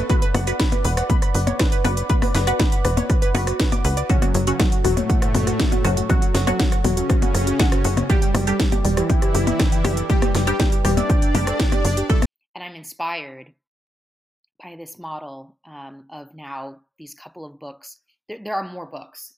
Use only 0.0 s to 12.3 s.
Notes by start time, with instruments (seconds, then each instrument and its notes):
0.10 synth stab B3 F#4 B4, synth arpeggio sound B4, analog synth pad B4 D5 F#5 D6, kick, closed hi-hat
0.22 synth arpeggio sound B4, closed hi-hat
0.34 analog synth bass F#1, synth arpeggio sound F#5, cross-stick, open hi-hat, percussion blips
0.47 synth stab B3 F#4 B4, synth arpeggio sound B4, closed hi-hat
0.60 synth arpeggio sound B5, kick, cross-stick, snare, closed hi-hat
0.72 synth arpeggio sound B4, closed hi-hat, percussion blips
0.84 analog synth bass E1, synth arpeggio sound B4, open hi-hat
0.97 synth arpeggio sound F#5, cross-stick, closed hi-hat
1.10 synth arpeggio sound B5, kick, closed hi-hat, percussion blips
1.22 synth arpeggio sound B5, cross-stick, closed hi-hat
1.34 analog synth bass F#1, synth arpeggio sound B4, open hi-hat
1.47 synth arpeggio sound C#5, closed hi-hat, percussion blips
1.59 synth arpeggio sound B4, kick, cross-stick, snare, closed hi-hat
1.72 synth arpeggio sound B4, closed hi-hat
1.84 analog synth bass F#1, synth stab B3 F#4 B4, synth arpeggio sound F#5, cross-stick, open hi-hat, percussion blips
1.97 synth arpeggio sound B4, closed hi-hat
2.10 synth stab B3 F#4 B4, synth arpeggio sound B5, kick, closed hi-hat
2.22 synth arpeggio sound B4, cross-stick, open hi-hat, percussion blips
2.35 analog synth bass F#1, synth arpeggio sound B4, snare, open hi-hat
2.47 synth stab B3 F#4 B4, synth arpeggio sound F#5, cross-stick, closed hi-hat
2.60 synth arpeggio sound B5, kick, snare, closed hi-hat, percussion blips
2.72 synth arpeggio sound B5, closed hi-hat
2.85 analog synth bass E1, synth arpeggio sound B4, cross-stick, open hi-hat
2.97 synth arpeggio sound C#5, closed hi-hat, percussion blips
3.10 synth arpeggio sound B4, kick, cross-stick, closed hi-hat
3.22 synth arpeggio sound B4, closed hi-hat
3.34 analog synth bass F#1, synth stab B3 F#4 B4, synth arpeggio sound F#4, open hi-hat, percussion blips
3.47 synth arpeggio sound F#4, cross-stick, closed hi-hat
3.60 synth arpeggio sound B4, kick, snare, closed hi-hat
3.72 synth arpeggio sound D6, cross-stick, closed hi-hat, percussion blips
3.85 analog synth bass C#2, synth arpeggio sound B4, open hi-hat
3.97 synth arpeggio sound D5, closed hi-hat
4.09 supersaw synth C#3 C#4, synth stab F#3 C#4 F#4, synth arpeggio sound F#4, analog synth pad A4 C#5 C#6, kick, closed hi-hat
4.22 supersaw synth F#3, synth arpeggio sound F#4, cross-stick, closed hi-hat, percussion blips
4.34 analog synth bass F#1, supersaw synth F#3, synth arpeggio sound C#5, open hi-hat
4.47 supersaw synth C#3 C#4, synth stab F#3 C#4 F#4, synth arpeggio sound F#4, closed hi-hat
4.59 supersaw synth F#3, synth arpeggio sound F#5, kick, cross-stick, snare, closed hi-hat, percussion blips
4.72 synth arpeggio sound F#4, closed hi-hat
4.84 analog synth bass E1, supersaw synth F#3, synth arpeggio sound F#4, cross-stick, open hi-hat
4.97 supersaw synth A2 A3, synth arpeggio sound C#5, closed hi-hat, percussion blips
5.09 synth arpeggio sound F#5, kick, closed hi-hat
5.22 synth arpeggio sound F#5, cross-stick, closed hi-hat
5.34 analog synth bass F#1, synth arpeggio sound F#4, open hi-hat, percussion blips
5.47 synth arpeggio sound F#4, cross-stick, closed hi-hat
5.59 synth arpeggio sound F#4, kick, snare, closed hi-hat
5.72 synth arpeggio sound F#4, closed hi-hat, percussion blips
5.84 analog synth bass F#1, synth stab F#3 C#4 F#4, synth arpeggio sound C#5, cross-stick, open hi-hat
5.97 synth arpeggio sound F#4, closed hi-hat
6.09 supersaw synth F#3 F#4, synth stab F#3 C#4 F#4, synth arpeggio sound F#5, kick, cross-stick, closed hi-hat, percussion blips
6.22 supersaw synth F#3, synth arpeggio sound F#4, closed hi-hat
6.34 analog synth bass F#1, supersaw synth F#3, synth arpeggio sound F#4, snare, open hi-hat
6.47 synth stab F#3 C#4 F#4, supersaw synth F#3 F#4, synth arpeggio sound C#5, cross-stick, closed hi-hat, percussion blips
6.59 supersaw synth F#3, synth arpeggio sound F#5, kick, snare, closed hi-hat
6.72 synth arpeggio sound F#5, cross-stick, closed hi-hat
6.84 analog synth bass E1, supersaw synth F#3, synth arpeggio sound F#4, open hi-hat, percussion blips
6.97 supersaw synth C#3 C#4, synth arpeggio sound F#4, closed hi-hat
7.09 synth arpeggio sound F#4, kick, cross-stick, closed hi-hat
7.22 synth arpeggio sound F#4, closed hi-hat, percussion blips
7.34 analog synth bass F#1, synth arpeggio sound C#5, cross-stick, open hi-hat
7.47 synth arpeggio sound F#4, closed hi-hat
7.59 synth stab F#3 C#4 F#4, synth arpeggio sound F#5, kick, snare, closed hi-hat, percussion blips
7.72 synth arpeggio sound F#4, cross-stick, closed hi-hat
7.84 analog synth bass F#1, synth arpeggio sound F#4, open hi-hat
7.97 synth arpeggio sound C#5, cross-stick, closed hi-hat, percussion blips
8.09 supersaw synth G3 G4, synth stab G3 D4 G4, analog synth pad B4 D5 G5 D6, synth arpeggio sound G5, kick, closed hi-hat
8.22 supersaw synth G3, synth arpeggio sound G5, closed hi-hat
8.34 analog synth bass F#1, supersaw synth G3, synth arpeggio sound G4, cross-stick, open hi-hat, percussion blips
8.47 synth stab G3 D4 G4, supersaw synth G3 G4, synth arpeggio sound A4, closed hi-hat
8.59 supersaw synth G3, synth arpeggio sound G4, kick, cross-stick, snare, closed hi-hat
8.72 synth arpeggio sound G4, closed hi-hat, percussion blips
8.84 analog synth bass E1, supersaw synth G3, synth arpeggio sound D5, open hi-hat
8.97 supersaw synth E3 E4, synth arpeggio sound G4, cross-stick, closed hi-hat
9.10 synth arpeggio sound G5, kick, closed hi-hat, percussion blips
9.22 synth arpeggio sound G4, cross-stick, closed hi-hat
9.34 analog synth bass F#1, synth arpeggio sound G4, open hi-hat
9.47 synth arpeggio sound E5, closed hi-hat, percussion blips
9.60 synth arpeggio sound G5, kick, cross-stick, snare, closed hi-hat
9.72 synth arpeggio sound G5, closed hi-hat
9.85 analog synth bass F#1, synth stab G3 D4 G4, synth arpeggio sound G4, cross-stick, open hi-hat, percussion blips
9.97 synth arpeggio sound A4, closed hi-hat
10.10 synth stab G3 D4 G4, supersaw synth G3 G4, synth arpeggio sound G4, kick, closed hi-hat
10.22 supersaw synth G3, synth arpeggio sound G4, cross-stick, closed hi-hat, percussion blips
10.35 analog synth bass F#1, supersaw synth G3, synth arpeggio sound D5, snare, open hi-hat
10.47 synth stab G3 D4 G4, supersaw synth G3 G4, synth arpeggio sound G4, cross-stick, closed hi-hat
10.60 supersaw synth G3, synth arpeggio sound G5, kick, snare, closed hi-hat, percussion blips
10.72 synth arpeggio sound G4, closed hi-hat
10.85 analog synth bass E1, supersaw synth G3, synth arpeggio sound G4, cross-stick, open hi-hat
10.97 supersaw synth D4 D5, synth arpeggio sound E5, closed hi-hat, percussion blips
11.10 synth arpeggio sound G5, kick, cross-stick, closed hi-hat
11.22 synth arpeggio sound G5, closed hi-hat
11.35 analog synth bass F#1, synth stab G3 D4 G4, synth arpeggio sound G4, open hi-hat, percussion blips
11.47 synth arpeggio sound A4, cross-stick, closed hi-hat
11.59 synth arpeggio sound G4, kick, snare, closed hi-hat
11.72 synth arpeggio sound G4, cross-stick, closed hi-hat, percussion blips
11.85 analog synth bass F#1, synth arpeggio sound D5, open hi-hat
11.97 synth arpeggio sound G4, closed hi-hat
12.10 synth stab A3 E4 A4, supersaw synth A3 A4, analog synth pad A4 C#5 E5 C#6, synth arpeggio sound A5, kick, closed hi-hat
12.22 supersaw synth A3, synth arpeggio sound A4, cross-stick, closed hi-hat, percussion blips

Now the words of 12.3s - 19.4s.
And I'm inspired by this model um, of now these couple of books there, there are more books.